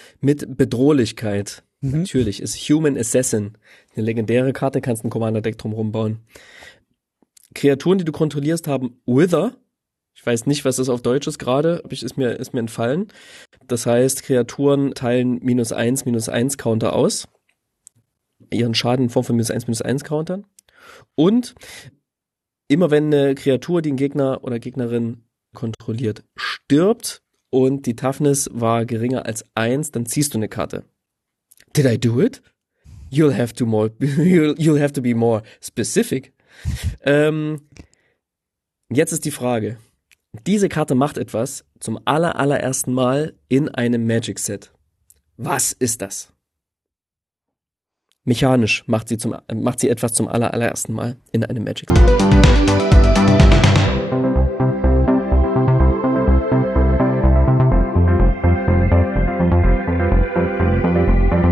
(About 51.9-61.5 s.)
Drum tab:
CC |----------------|x---------------|----------------|----------------|
HH |xxxxxxxxxxxxxxxx|----------------|----------------|----------------|
SD |----o-------oooo|----------------|----------------|----------------|
T1 |---o-------o-oo-|----------------|----------------|----------------|
BD |o--oo---o---o---|----------------|----------------|----------------|

CC |----------------|
HH |----------------|
SD |----------------|
T1 |----------------|
BD |----------------|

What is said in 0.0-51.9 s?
mit Bedrohlichkeit. Natürlich, ist Human Assassin. Eine legendäre Karte, kannst ein Commander-Deck drumherum bauen. Kreaturen, die du kontrollierst, haben Wither. Ich weiß nicht, was das auf Deutsch ist gerade, ich- ist mir, ist mir entfallen. Das heißt, Kreaturen teilen minus eins, minus eins Counter aus. Ihren Schaden in Form von minus eins, minus eins Countern. Und immer wenn eine Kreatur, die einen Gegner oder Gegnerin kontrolliert, stirbt und die Toughness war geringer als eins, dann ziehst du eine Karte. Did I do it? You'll have to more, you'll, you'll have to be more specific. Ähm, jetzt ist die Frage. Diese Karte macht etwas zum aller, allerersten Mal in einem Magic Set. Was ist das? Mechanisch macht sie zum, äh, macht sie etwas zum aller, allerersten Mal in einem Magic